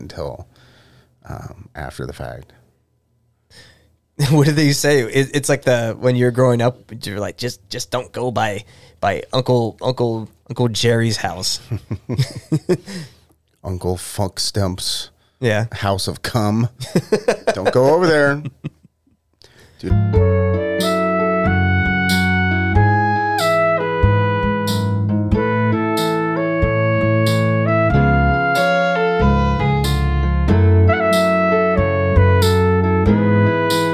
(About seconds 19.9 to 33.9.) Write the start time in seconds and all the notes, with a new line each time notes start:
Already playing: G#2 F3 G#4
19.90 G#2 F4
20.13 F#2 A4
20.19 C#5
20.54 E4 D5
20.78 F#3, tambourine
20.83 E5
21.19 A4
21.44 F#2 C#3 F#5
21.85 F#2
22.09 F#3, tambourine
22.51 E4
22.75 G#2 G#4 G#5
23.16 E4
23.38 E3 E5, tambourine
23.79 G#4 B4
24.03 G#2
24.43 G#2
24.67 F#2, tambourine
25.09 G#2
25.31 A2 A4 B4
25.72 E4 A4
25.97 E3, tambourine
26.36 A4 C#5
26.62 A2
27.01 A2
27.26 E3, tambourine
27.66 E4 E5
27.90 C#2 C#3 F3 F5
27.94 B3 F4 G#4
28.34 F4
28.55 F3 C#5, tambourine
28.95 A4
29.19 C#2 G#2 B4
29.59 C#2 G#4
29.83 D3 F4, tambourine
30.23 F3
30.48 F#2 F#3 A3 E4 A4
30.87 E4 E5
30.93 F#5
31.00 E5
31.13 F#3, tambourine
31.52 A4
31.76 F#2 C#3 C#5
32.16 F#2 B4
32.41 F#3 A4, tambourine
32.82 E4 A4
33.06 G#2 E3 B3 E4 G#4 B4
33.46 E4
33.70 E3, tambourine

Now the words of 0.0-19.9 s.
until um, after the fact. what did they say? It, it's like the when you're growing up, you're like just just don't go by by Uncle Uncle Uncle Jerry's house. Uncle Funk Stump's Yeah. House of Cum. Don't go over there. Do